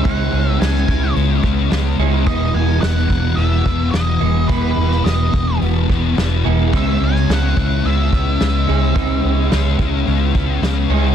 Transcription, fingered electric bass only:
\new Staff \with { instrumentName = "Fingered electric bass" } { \clef bass \time 4/4 \key cis \minor \tempo 4 = 108 cis,8 cis,8 cis,8 r8 cis,8 r8 cis,8 cis,8 | r8 e,,8 e,,8 r8 e,,8 e,,8 e,,8 e,,8 | e,,8 e,,8 e,,8 e,,8 e,,8 e,,8 e,,8 e,,8 | cis,8 cis,8 cis,8 cis,8 cis,8 cis,8 cis,8 cis,8 |
r8 cis,8 cis,8 cis,8 cis,8 r8 cis,8 cis,8 | }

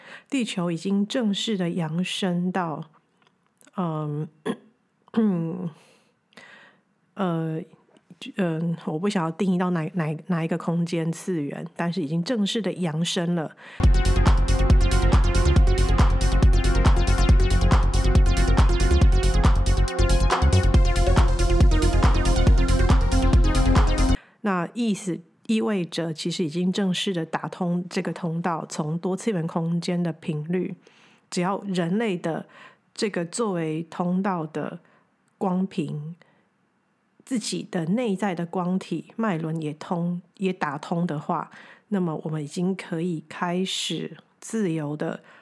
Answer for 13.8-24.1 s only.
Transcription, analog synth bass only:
\new Staff \with { instrumentName = "Analog synth bass" } { \clef bass \time 4/4 \key ges \lydian \tempo 4 = 139 r16 ges,,16 ges,,16 ges,,16 r16 ges,,16 ges,,16 ges,,16 r16 ges,,16 ges,,16 ges,,16 r16 ges,,16 ges,,16 des,16 | r16 ges,,16 ges,,16 ges,,16 r16 ges,,16 ges,,16 ges,,16 r16 ges,,16 ges,,16 ges,,16 r16 ges,,16 ges,,16 ges,,16 | r16 ges,,16 ges,,16 ges,,16 r16 ges,,16 ges,,16 ges,,16 r16 ges,,16 ges,,16 ges,,16 r16 ges,,16 ges,,16 des,16 | r16 ges,,16 ges,,16 ges,,16 r16 ges,,16 ges,,16 ges,,16 r16 ges,,16 ges,,16 ges,,16 r16 des,16 ges,16 ges,,16 |
r16 f,,16 f,,16 f,,16 r16 f,,16 f,,16 f,,16 r16 f,,16 f,,16 f,,16 r16 f,,16 f,,16 ees,,16 | r16 f,,16 f,,16 f,,16 r16 f,,16 f,,16 f,,16 r16 f,,16 f,,16 f,,16 r16 f,,16 f,,16 f,,16 | }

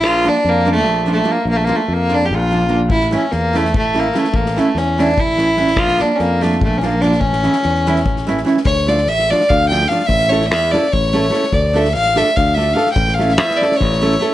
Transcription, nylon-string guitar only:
\new Staff \with { instrumentName = "Nylon-string guitar" } { \time 7/8 \tempo 4 = 146 r8 <f bes d' f'>8 r8 <f bes d' f'>8 r8 <f bes d' f'>8 <f bes d' f'>8 | r8 <f bes d' f'>8 r8 <f bes d' f'>8 r8 <f bes d' f'>8 <f bes d' f'>8 | r8 <e a cis' e'>8 r8 <e a cis' e'>8 r8 <e a cis' e'>8 <e a cis' e'>8 | r8 <e a cis' e'>8 r8 <e a cis' e'>8 r8 <e a cis' e'>8 <e a cis' e'>8 |
r8 <f bes d' f'>8 r8 <f bes d' f'>8 r8 <f bes d' f'>8 <f bes d' f'>8 | r8 <e a cis' e'>8 r8 <e a cis' e'>8 r8 <e a cis' e'>8 <e a cis' e'>8 | r8 <f a d' f'>8 r8 <f a d' f'>8 r8 <f a d' f'>8 <f a d' f'>8 | r8 <a cis' e' a'>8 r8 <a cis' e' a'>8 r8 <a cis' e' a'>8 <a cis' e' a'>8 |
r8 <a d' f' a'>8 r8 <a d' f' a'>8 r8 <a d' f' a'>8 <a d' f' a'>8 | r8 <a cis' e' a'>8 r8 <a cis' e' a'>8 r8 <a cis' e' a'>8 <a cis' e' a'>8 | }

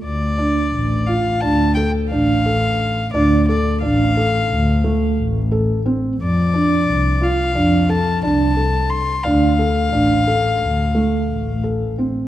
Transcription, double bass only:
\new Staff \with { instrumentName = "Double bass" } { \clef bass \time 9/8 \key d \minor \tempo 4. = 59 d,4 a,,4 d,4 a,,4. | d,4 a,,4 d,4 a,,4. | f,4 c,4 f,4 c,4. | d,4 a,,4 d,4 a,,4. | }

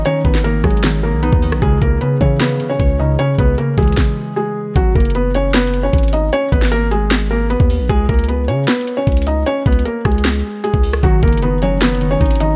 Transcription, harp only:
\new Staff \with { instrumentName = "Harp" } { \clef bass \time 4/4 \key gis \minor \tempo 4 = 153 <dis dis'>4 dis8 fis8 dis8 dis8 dis'8 dis8 | cis4 cis8 e8 cis8 cis8 cis''8 cis8 | cis4 cis8 e2~ e8 | r1 |
r1 | r1 | r1 | dis4 dis8 fis8 dis8 dis8 dis'8 dis8 | }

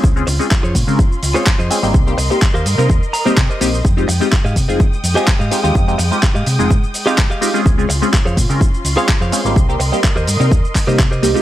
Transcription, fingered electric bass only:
\new Staff \with { instrumentName = "Fingered electric bass" } { \clef bass \time 4/4 \key f \minor \tempo 4 = 126 des,8 des,16 r8 f,16 bes,16 des16 r8 des,16 r8 f,16 r16 aes,,16 | c,8 c,16 r8 ees,16 g,16 c16 ees,16 r8. c16 r16 bes,,8 | f,8 f,16 r8 aes,16 c16 f,,16 r8 f,16 r8 aes,16 r16 ees,16 | r8 f,16 r8 aes,16 c16 f,,16 aes,16 r4. r16 |
des,8 des,16 r8 f,16 bes,16 des16 r8 des,16 r8 f,16 r16 aes,,16 | c,8 c,16 r8 ees,16 g,16 c16 ees,16 r8 c8. c,16 r16 | }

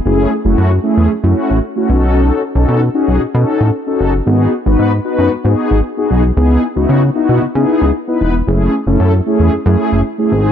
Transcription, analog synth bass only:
\new Staff \with { instrumentName = "Analog synth bass" } { \clef bass \time 4/4 \key fis \dorian \tempo 4 = 114 fis,,8 r16 fis,,16 fis,8 r16 e,16 fis,16 fis,16 r16 a,,16 r8 b,,8~ | b,,8 r16 b,,16 b,8 r16 b,,16 b,16 b,16 r16 a,16 r8 fis,,8 | gis,,8 r16 gis,,16 gis,8 r16 fis,16 gis,16 gis,16 r16 gis,,16 r8 b,,8 | cis,8 r16 cis,16 cis8 r16 b,16 cis16 cis16 r16 cis,16 r8 e,,8 |
fis,,8 r16 fis,,16 fis,8 r16 e,16 fis,16 fis,16 r16 fis,,16 r8 gis,,8 | }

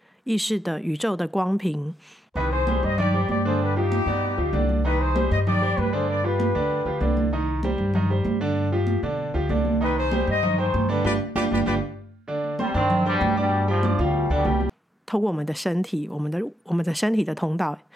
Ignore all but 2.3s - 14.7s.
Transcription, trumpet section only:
\new Staff \with { instrumentName = "Trumpet section" } { \time 4/4 \key c \minor \tempo 4 = 193 <g' b'>8 <aes' c''>4 <c'' ees''>8 <g' d''>4 <g' d''>8 <aes' c''>8 | <g' b'>8 <ees' g'>2. r8 | <g' b'>8 <aes' c''>4 <c'' ees''>8 <g' d''>4 <g' b'>8 <aes' c''>8 | <b' d''>8 <g' b'>2. r8 |
r1 | r1 | <g' b'>8 <aes' c''>4 <c'' ees''>4 <aes' c''>4 <g' b'>8 | <g' b' d''>8 r8 <g' b' d''>8 <g' b' d''>8 <g' b' d''>8 r4. |
r1 | r1 | }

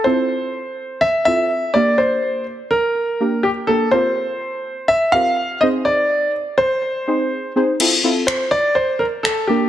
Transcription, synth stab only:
\new Staff \with { instrumentName = "Synth stab" } { \time 4/4 \key f \major \tempo 4 = 124 <c' e' f' a'>4 r4. <c' e' f' a'>8 r8 <bes d' g' bes'>8~ | <bes d' g' bes'>4 r4. <bes d' g' bes'>8 r8 <bes d' g' bes'>8 | <c' f' g' bes'>4 r4. <c' f' g' bes'>8 r8 <c' ees' aes' c''>8~ | <c' ees' aes' c''>4 r4. <c' ees' aes' c''>8 r8 <c' ees' aes' c''>8 |
<c' e' f' a'>8 <c' e' f' a'>4 r2 <bes d' g' bes'>8 | }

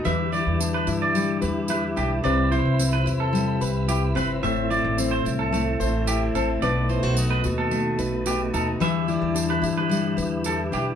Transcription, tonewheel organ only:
<<
  \new Staff \with { instrumentName = "Tonewheel organ" } { \time 4/4 \key e \phrygian \tempo 4 = 110 e'1 | e'1 | e'1 | dis'1 |
e'1 | }
  \new Staff \with { instrumentName = "Tonewheel organ" } { \clef bass \time 4/4 \key e \phrygian << { g1 | b'1 | a1~ | a1 |
g1 | } \\ { d1 | c1~ | c1 | b,1 |
d1 | } >> }
>>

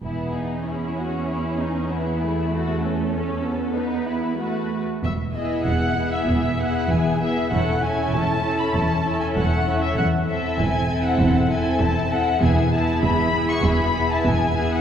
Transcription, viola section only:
\new Staff \with { instrumentName = "Viola section" } { \time 4/4 \key e \major \tempo 4 = 98 b4 cis'2 b8 a8~ | a4 cis'8 b4. a8 r8 | r8 <b e'>4 <b e'>4 <b e'>4 <b e'>8 | <cis' e'>8 <cis' e'>4 <cis' e'>4 <cis' e'>4 <cis' e'>8 |
r8 <c' e'>4 <c' e'>4 <c' e'>4 <c' e'>8 | <b e'>8 <b e'>4 <b e'>4 <b e'>4 <b e'>8 | }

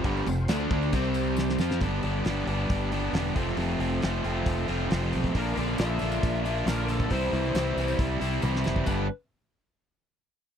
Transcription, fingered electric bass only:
\new Staff \with { instrumentName = "Fingered electric bass" } { \clef bass \time 4/4 \key f \lydian \tempo 4 = 136 g,,8 f,,8 d,8 d,8 c,4. f,8 | g,,8 g,,8 g,,8 g,,8 g,,4 e,,8 f,,8 | f,,8 f,,8 f,,8 f,,8 f,,8 f,,8 f,,8 b,,8 | bes,,8 bes,,8 bes,,8 bes,,8 bes,,4 bes,,4 |
c,8 c,8 c,8 c,8 c,8 c,8 c,8 fis,,8 | g,,8 r2. r8 | }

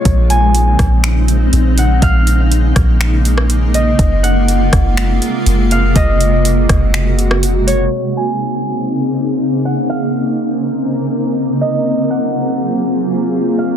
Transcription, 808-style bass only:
\new Staff \with { instrumentName = "808-style bass" } { \clef bass \time 4/4 \key bes \minor \tempo 4 = 122 bes,,4. bes,,4. bes,,4 | bes,,4. bes,,2~ bes,,8 | ges,,4. ges,,4 r8 ges,,4 | ges,,4. ges,,2~ ges,,8 |
r1 | r1 | r1 | }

